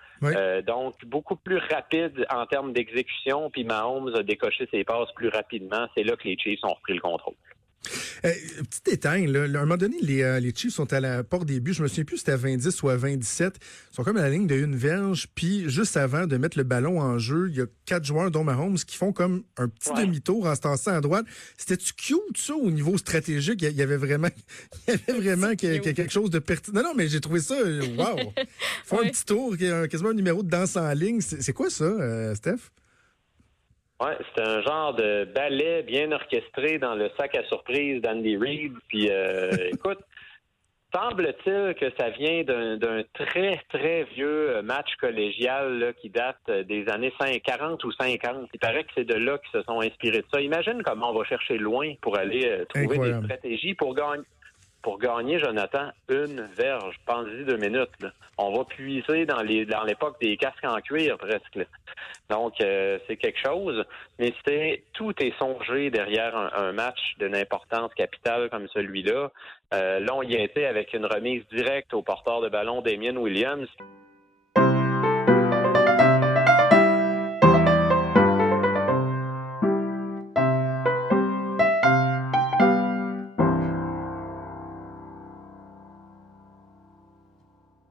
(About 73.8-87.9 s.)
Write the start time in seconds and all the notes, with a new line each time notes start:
74.56 C3 G3 E4 G4 C5
75.03 A4
75.27 B2 G3 F4 G4 B4
75.52 D5
75.64 C5
75.75 D5
75.87 F5
75.99 C3 E5
76.22 D5
76.36 E5
76.47 F5
76.59 D5
76.71 G3 E4 G4 E5
77.42 E2 G3 E4 G4 C5
77.54 E5
77.67 D5
77.90 C5
78.15 G2 G3 F4 G4 B4
78.39 A4
78.51 C5
78.63 B4
78.75 D5
78.88 C3 C5
79.62 G3 E4 G4
80.36 C3 E5
80.86 B4
81.10 G3 C4 G4 C5
81.59 E5
81.83 C3 F5
82.34 G5
82.53 G5
82.60 G3 B3 G4 F5
83.38 C2 G2 E3 G3 C4 E4 C5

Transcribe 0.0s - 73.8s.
euh, donc, beaucoup plus rapide en termes d'exécution, puis Mahomes a décoché ses passes plus rapidement. C'est là que les Chiefs ont repris le contrôle. Euh, petit détail, là, à un moment donné, les, euh, les Chiefs sont à la porte des buts. Je me souviens plus si c'était à 20 ou à 27. Ils sont comme à la ligne de une verge. Puis juste avant de mettre le ballon en jeu, il y a quatre joueurs, dont Mahomes, qui font comme un petit demi-tour en se tassant à droite. C'était-tu cute, ça, au niveau stratégique? Il y avait vraiment, il y avait vraiment quelque chose de pertinent. Non, non, mais j'ai trouvé ça, euh, wow! Ils font un petit tour, quasiment un numéro de danse en ligne. C'est quoi ça, Steph? Ouais, c'est un genre de ballet bien orchestré dans le sac à surprise d'Andy Reid. Puis, euh, écoute, semble-t-il que ça vient d'un très, très vieux match collégial qui date des années 40 ou 50. Il paraît que c'est de là qu'ils se sont inspirés de ça. Imagine comment on va chercher loin pour aller euh, trouver des stratégies pour gagner pour gagner, Jonathan, une verge. Pensez-y deux minutes. On va puiser dans les dans l'époque des casques en cuir presque. Donc euh, c'est quelque chose, mais c'est tout est songé derrière un, match d'une importance capitale comme celui-là. Euh, là, on y été avec une remise directe au porteur de ballon Damien Williams.